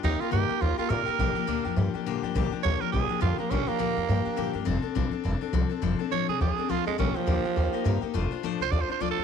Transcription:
0.03 D#2 C3 D#3 A#3 D#4 G4 A#4
0.20 A#3 D#4 F4 G4 A#4, muted upright bass stroke
0.31 G2 C3 D#3 A#3 D#4 G4 A#4
0.49 A#3 D#4 G4 A#4, muted upright bass stroke
0.60 D#2 A#3 D#4 F4 G4 A#4
0.77 A#3 D#4 F4 G4 A#4
0.89 A#2 C3 D#3 A#3 D#4 G4 A#4
1.05 A#3 D#4 G4 A#4, muted upright bass stroke
1.19 A#1 A#2 D3 F3 A#3 D4 G4
1.35 F3 A#3 D4 G4, muted upright bass stroke
1.47 D2 A#2 D3 F3 A#3 D4 G4
1.64 F2 F3 A#3 D4 G4
1.76 G2 F3 A#3 D4 G4
1.94 F3 A#3 D4 G4, muted upright bass stroke
2.06 G2 A#2 D3 F3 A#3 D4 G4
2.23 G2 F3 A#3 D4 G4
2.35 A#1 A#2 D3 F3 A#3 D4 G4
2.52 F3 A#3 D4 G4, muted upright bass stroke
2.63 D#2 A#2 D3 F3 A#3 D4 G4 C#5
2.80 F3 A#3 D4 G4 A#4
2.92 A#1 F3 A#3 D4 G4 G#4
3.09 F3 A#3 D4 G4, muted upright bass stroke
3.20 F2 A#2 D3 F3 A#3 D4 F4 G4
3.38 F3 A#3 D4 G4
3.51 A#1 A#2 D3 F3 A#3 C#4 D4 G4
3.67 F3 A#3 D4 G4, muted upright bass stroke
3.79 D2 A#2 D3 F3 A#3 D4 G4
3.96 F2 F3 A#3 D4 G4
4.08 G2 F3 A#3 D4 G4
4.25 F3 A#3 D4 G4, muted upright bass stroke
4.36 G2 A#2 D3 F3 A#3 D4 G4
4.53 G2 F3 A#3 D4 G4
4.65 F1 F3 C4 D4 A4
4.82 C4 D4 A4, muted upright bass stroke
4.95 A#1 F3 C4 D4 A4
5.11 C4 D4 A4, muted upright bass stroke
5.24 F1 F3 C4 D4 A4
5.41 C4 D4 A4, muted upright bass stroke
5.53 C2 F3 C4 D4 A4
5.69 C4 D4 A4
5.82 F1 F3 C4 D4 A4
5.99 C4 D4 A4, muted upright bass stroke
6.11 A1 F3 C4 D4 A4 C#5
6.28 C2 C4 D4 G#4 A4
6.41 D#2 F3 C4 D4 G#4 A4
6.58 C4 D4 A4, muted upright bass stroke
6.69 D2 F3 C4 D4 F4 A4
6.85 D#2 G#3 C4 D4 A4
6.98 A#1 A#2 D3 F3 A#3 C#4 D4 G4
7.14 F3 A#3 D4 G4, muted upright bass stroke
7.27 D#2 A#2 D3 F3 A#3 D4 G4
7.44 F3 A#3 D4 G4
7.56 D#2 A#3 D#4 G4 A#4
7.72 A#3 D#4 G4 A#4, muted upright bass stroke
7.84 G2 C3 D#3 A#3 D#4 G4 A#4
8.01 A#3 D#4 G4 A#4, muted upright bass stroke
8.14 F1 F3 A3 D4 F4 C5
8.31 D4 F4 C5, muted upright bass stroke
8.43 A1 F3 A3 D4 F4 C5
8.60 C2 D4 F4 C5
8.71 D#2 A3 D4 F4 C5 D5
8.81 C5
8.88 D4 F4 C5, muted upright bass stroke
9.00 D2 F3 A3 D4 F4 C5 D5
9.11 A4
9.17 D#2 D4 F4 C5

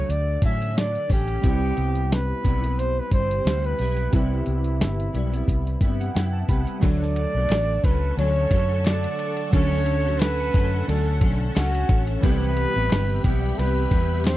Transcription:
Already playing: F#3 A3 D4 A4 C#5 F#5
0.09 D2 D5, closed hi-hat
0.42 A2 D3 F#3 A3 C#4 E5, kick, closed hi-hat
0.62 closed hi-hat
0.75 D3 F#3 A3 D5, snare, closed hi-hat
0.95 closed hi-hat
1.08 A1 D3 A3 C#4 G4, kick, open hi-hat
1.28 closed hi-hat
1.41 C2 C3 G3 B3 C4 E4, kick, closed hi-hat
1.46 G4
1.77 C2, closed hi-hat
1.95 closed hi-hat
2.12 B4, snare, closed hi-hat
2.43 B1 C3 G3 B3 E4, kick, closed hi-hat
2.61 G3 B3 E4, closed hi-hat
2.79 C5, closed hi-hat
2.99 B4
3.10 G1 C3 G3 E4 C5, kick, closed hi-hat
3.31 closed hi-hat
3.44 D2 C3 G3 B3 E4, snare, closed hi-hat
3.64 B4, closed hi-hat
3.79 B1 G3 B3 E4, open hi-hat
3.97 closed hi-hat
4.11 C2 C3 G3 B3 C4 E4 G4, kick, closed hi-hat
4.15 B4
4.46 C2, closed hi-hat
4.64 closed hi-hat
4.80 G1, snare, closed hi-hat
5.00 closed hi-hat
5.12 B1 C3 G3 B3 E4, closed hi-hat
5.31 G3 B3 E4, closed hi-hat
5.48 C2, kick, closed hi-hat
5.67 closed hi-hat
5.80 G2 C3 G3 B3 E4 E5, kick, closed hi-hat
6.00 F#5, closed hi-hat
6.14 F#2 C3 B3 E4 G5, snare, closed hi-hat
6.33 A5
6.48 C2 C3 G3 B3 E4 B5, kick, closed hi-hat
6.67 closed hi-hat
6.79 D2 D3 F#3 A3 D4 A4 D5 F#5 A5 C#6, kick, ride
6.85 A4
7.02 snare
7.16 ride
7.35 B1 F#3 A3
7.50 A1, snare, clap, ride
7.84 C#2 F#3 A3 C#4 B4, kick, ride
8.17 D2 D3 F#3 A3 C#4 C#5, ride
8.51 F#2 D3 F#3 A3 C#4, kick, ride
8.84 D3 F#3 A3 D5, snare, clap, ride
9.04 ride
9.19 ride
9.37 ride
9.50 D2 D3 F#3 A3 C#4 D4 C#5, kick, ride
9.54 C#4 A4
9.73 snare
9.86 ride
10.04 F#3 A3 C#4
10.20 B4, snare, clap, ride
10.53 F#2 D3 F#3 A3 C#4, kick, ride
10.87 D2 D3 F#3 A3 C#4 A4, ride
11.21 B1 D3 F#3 A3 C#4, kick, ride
11.56 C#2 F#3 A3 C#4 F#4, snare, clap, ride
11.75 ride
11.89 A1, kick, ride
12.07 ride
12.20 C2 C3 E3 G3 B3 C4 B4, kick, ride
12.24 E4 G4 E5 G5 B5
12.43 snare
12.57 ride
12.75 A1 G3 B3 E4
12.90 G1, snare, clap, ride
13.24 B1 G3 B3 E4 G4, kick, ride
13.58 C2 C3 G3 B3 E4 B4, ride
13.91 E2 C3 G3 B3 E4, kick, ride
14.24 C3 G3 E4 C5, snare, clap, ride

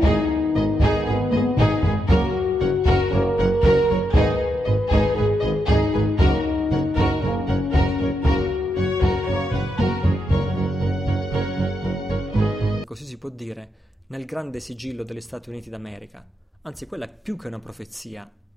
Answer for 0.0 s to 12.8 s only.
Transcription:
0.02 G#1 G#2 D#3 B3 D#4 G#4, taiko
0.54 G#1 G#2 G#4 B4 D#5
0.80 G#1 G#2 D#4 G#4, taiko
1.06 G#1 G#2 B3 G#4 B4
1.31 G#1 G#2 B4 D#5, taiko high
1.35 G#4
1.57 G#1 G#2 D#4 G#4, taiko low-mid
1.83 G#1 G#2 G#4 B4, taiko low
2.08 F#1 F#2 C#3 A#3 F#4 A#4, taiko
2.60 F#1 F#2 A#4 C#5 F#5
2.85 F#1 F#2 F#4 A#4, taiko
3.10 F#1 F#2 C#3 A#3 A#4 C#5
3.37 F#1 F#2 A#4 C#5 F#5
3.62 F#1 F#2 F#4 A#4, taiko
3.90 F#1 F#2 A#4 C#5
4.13 G#1 G#2 D#3 B3 D#4 G#4 B4, taiko
4.65 G#1 G#2 G#4 B4 D#5
4.89 G#1 G#2 D#4 G#4, taiko
5.14 G#1 G#2 D#3 B3 G#4 B4
5.18 G#1 G#4
5.41 G#1 G#2 G#4 B4 D#5
5.66 G#1 G#2 D#4 G#4, taiko
5.94 G#1 G#2 G#4 B4
6.19 F#1 F#2 C#3 A#3 D#4 F#4 A#4, taiko
6.71 F#1 F#2 A#4 C#5 F#5
6.96 F#1 F#2 F#4 A#4, taiko
7.21 F#1 F#2 C#3 A#3 C#4 A#4 C#5
7.47 F#1 F#2 A#4 C#5 F#5
7.71 F#1 F#2 F#4 A#4, taiko
7.99 F#1 F#2 A#4 C#5
8.23 F#1 F#2 C#3 F#4 A#4, taiko
8.27 A#3
8.75 F#1 F#2 C#5 F#5
9.01 F#1 F#2 F#4 A#4, taiko
9.26 F#1 F#2 C#3 A#3 A#4 C#5
9.51 F#1 F#2 B4 C#5 F#5, taiko low-mid
9.78 F#1 F#2 F#4 A#4, taiko high
10.03 F#1 F#2 G#4 A#4 C#5, taiko low
10.28 F#1 F#2 C#3 F#3 C#4 A#4 C#5 F#5, taiko
10.55 F#1 F#2 A#4 C#5
10.80 F#1 F#2 A#4
11.06 F#1 F#2 A#4 C#5, taiko
11.32 F#1 F#2 A#4 C#5
11.57 F#1 F#2 A#4 C#5
11.83 F#1 F#2 A#4
12.09 F#1 F#2 A#4 C#5
12.33 G#1 G#2 D#3 G#3 B3 G#4 B4 D#5
12.38 G#4
12.61 G#1 G#2 G#4 B4

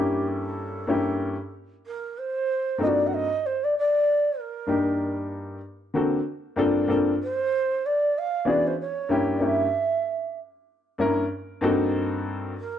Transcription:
Already playing: G2 A#3 C#4 E4 G4
0.28 A4
0.87 G2 A#3 C#4 E4 G4
1.86 A#4
2.18 C5
2.78 G2 A#3 C4 D#4 F4 A4 D#5
2.86 F#4 D5
3.06 F#5
3.14 D#5
3.46 C5
3.63 D5
3.77 D5
4.39 A#4
4.66 G2 A#3 D4 D#4 G4
5.94 D3 A#3 C4 F#4 A4
6.56 G2 A#3 C4 D4 F4 A4
6.87 G2 A#3 C4 D4 F4 A4 A#4
7.23 C5
7.85 D5
8.18 F5
8.45 E3 B3 C#4 D4 F#4 G#4
8.49 D5
8.67 C5
8.80 C#5
9.09 G2 A#3 C#4 E4 G4
9.39 G2 A#3 C#4 E4 G4
9.44 E5
10.98 G2 A#3 C#4 E4 A#4
11.61 G2 A#3 C4 D#4 F#4 A4
12.59 A#4

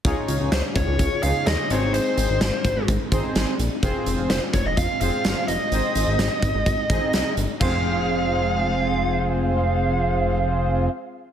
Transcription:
0.05 C#2 C#3 C#4 D#4 F4 G#4 C#5, kick, closed hi-hat
0.28 C#2, closed hi-hat
0.40 C#2
0.52 C#2 C5, snare, closed hi-hat
0.75 C#2 C#5, kick, closed hi-hat
0.87 C#2
0.99 C#2, kick, closed hi-hat
1.23 C#2 D#4 F4 G#4 C#5 F5, closed hi-hat
1.46 D#2 D#5, snare, closed hi-hat
1.70 G#1 G#3 C4 D#4 G#4 C5 C#5, closed hi-hat
1.94 C5, closed hi-hat
2.17 G#1, closed hi-hat
2.29 G#1
2.41 G#1, snare, closed hi-hat
2.65 G#1, kick, closed hi-hat
2.76 G#1
2.88 G#1, kick, closed hi-hat
3.12 G#1 C4 D#4 G#4 C5, kick, closed hi-hat
3.35 G#1, snare, closed hi-hat
3.59 A#1, closed hi-hat
3.83 F1 G#3 C4 F4 G#4 C5, kick, closed hi-hat
4.06 F1, closed hi-hat
4.18 F1
4.30 F1 C5, snare, closed hi-hat
4.54 F1 C#5, kick, closed hi-hat
4.66 F1 D#5
4.77 F1 F5, kick, closed hi-hat
5.01 F1 C4 F4 G#4 C5 F5, closed hi-hat
5.24 G1, snare, closed hi-hat
5.48 F1 D#5, closed hi-hat
5.72 G#1 C4 D#4 G#4 C5, closed hi-hat
5.95 G#1, closed hi-hat
6.07 G#1
6.19 G#1, snare, closed hi-hat
6.42 G#1, kick, closed hi-hat
6.54 G#1
6.66 G#1, kick, closed hi-hat
6.90 G#1 C4 D#4 G#4 D#5, kick, closed hi-hat
7.13 C2, snare, closed hi-hat
7.37 G1, closed hi-hat
7.61 F1 G#3 C4 F4 G#4 C5 F5, kick, crash

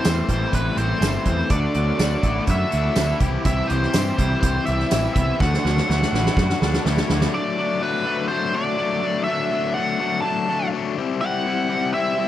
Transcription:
Already playing: A2 E3 C5
0.03 E2 E3 G3 A3 C4, snare, closed hi-hat, tambourine
0.28 A1 A3 C4 E4, kick, closed hi-hat
0.53 A1 G3 B4, kick, closed hi-hat
0.77 A1 A3 C4 C5, closed hi-hat
1.01 G1 E3 A3 C4 E4, snare, closed hi-hat, tambourine
1.25 E2 C4, kick, closed hi-hat
1.50 D2 D3 A3 D4 F#4 D5, kick, closed hi-hat
1.74 D2 F#3 D4 F#4, closed hi-hat
1.98 D2 A3 D4 F#4, snare, closed hi-hat, tambourine
2.02 A3
2.22 A1 D4 E4 F#4, kick, closed hi-hat
2.47 F#2 A3 E5, kick, closed hi-hat
2.70 D2 D4 F#4, closed hi-hat
2.95 D2 A3 D4 E4 F#4, snare, closed hi-hat, tambourine
3.19 C2 C3 E3 C4 E4 G4, kick, closed hi-hat
3.44 C2 C3 E3 C4 E4 G4 E5, kick, closed hi-hat
3.68 C2 E3 C4 E4 G4 C5, closed hi-hat
3.83 snare
3.93 G2 E3 G3 C4 E4 G4, snare, closed hi-hat, tambourine
4.17 C2 C4 E4 G4, kick, closed hi-hat
4.41 C2 G3 C5, kick, closed hi-hat
4.65 C2 E4 G4 E5, closed hi-hat
4.70 C4
4.80 snare
4.90 A1 E3 C4 E4 G4, snare, closed hi-hat, tambourine
5.14 C2 B3 E5, kick, closed hi-hat
5.38 D2 D3 A3 D4 F#4 F#5, kick, snare
5.54 snare
5.64 D2 F#3 D4 F#4, snare
5.77 snare
5.87 D2 A3 D4 F#4, snare
6.02 snare
6.12 A1 D4 E4 F#4, snare
6.26 snare
6.37 F#2 A3, kick, snare
6.50 snare
6.61 D2 D4 F#4, snare
6.73 snare
6.83 D2 A3 D4 E4, snare
6.89 F#4
6.97 snare
7.09 D2 D4, snare
7.21 snare
7.34 F#3 A3 D4 D5
7.57 F#3 A3 D4
7.82 F#3 A3 D4 B4
8.05 F#3 A3 D4
8.28 F#3 A3 D4 C5
8.53 F#3 A3 D4 D5
8.78 F#3 A3 D4
9.02 F#3 A3 D4
9.24 F#3 A3 E5
9.28 D4
9.51 F#3 A3 D4
9.74 F#3 A3 D4 F#5
10.00 F#3 A3 D4
10.22 F#3 A3 D4 A5
10.48 F#3 A3 D4
10.73 F#3 A3 D4
10.97 G3 C4 E4
11.21 G3 C4 E4 F#5
11.46 G3 C4 E4
11.69 G3 C4 E4
11.94 G3 C4 E4 E5
12.19 G3 C4 E4

